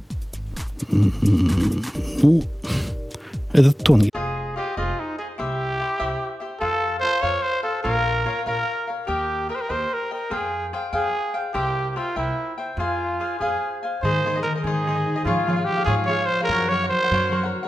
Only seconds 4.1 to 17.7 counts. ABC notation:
X:1
M:6/8
L:1/16
Q:3/8=97
K:Fm
V:1 name="Cavaquinho"
[FAce]4 [FAce]2 [FAce]4 [Ace]2 | [=EGc=e]4 [EGce]2 [EGce]4 [Gce]2 | [F=Acf]4 [FAcf]2 [FAcf]4 [Acf]2 | [FBdf]4 [FBdf]2 [FBdf]4 [Bdf]2 |
[GBeg]4 [GBeg]2 [GBeg]4 [Beg]2 | [Acfg]4 [Acfg]2 [Acfg]4 [cfg]2 | [Bc=eg]4 [Bceg]2 [Bceg]4 [ceg]2 | [Acfa]4 [Acfa]2 [Acfa]4 [cfa]2 |
[K:Ab] [EAce]2 [EAce] [Ace]2 [Ace] [EAce]2 [EAce] [Ace]2 [Ace] | [FAdf]2 [FAdf] [Adf]2 [Adf] [FAdf]2 [FAdf] [Adf]2 [Adf] | [_GBd_g]2 [GBdg] [Bdg]2 [Bdg] [GBdg]2 [GBdg] [Bdg]2 g |]
V:2 name="Trumpet"
A4 G2 F2 E2 A2 | G8- G2 z2 | =A4 c2 d2 c2 A2 | B6 B4- B/2 z3/2 |
G4 B/2 c/2 B c2 B2 B2 | A3- A/2 z2 z/2 A4- A/2 z3/2 | G3- G/2 G/2 F2 =E4 z2 | F6 A4 z2 |
[K:Ab] c4 B2 A6 | F4 G2 A2 d2 c2 | B2 d2 c6 z2 |]
V:3 name="Harp" clef=bass
z12 | z12 | z12 | z12 |
z12 | z12 | z12 | z12 |
[K:Ab] E,2 E,2 E,2 E,2 E,2 E2 | F,2 F,2 F,2 F,2 F,2 F2 | _G,2 G,2 G,2 G,2 G,2 _G2 |]
V:4 name="Upright bass" clef=bass
F,,,6 F,,,2 z4 | C,,6 C,,2 z4 | F,,6 F,,2 z4 | B,,,6 B,,,2 z4 |
E,,6 E,,2 z4 | F,,6 F,,2 z4 | C,,6 C,,2 z4 | F,,6 F,,2 z4 |
[K:Ab] A,,6 A,,6 | A,,6 A,,6 | _G,,6 G,,6 |]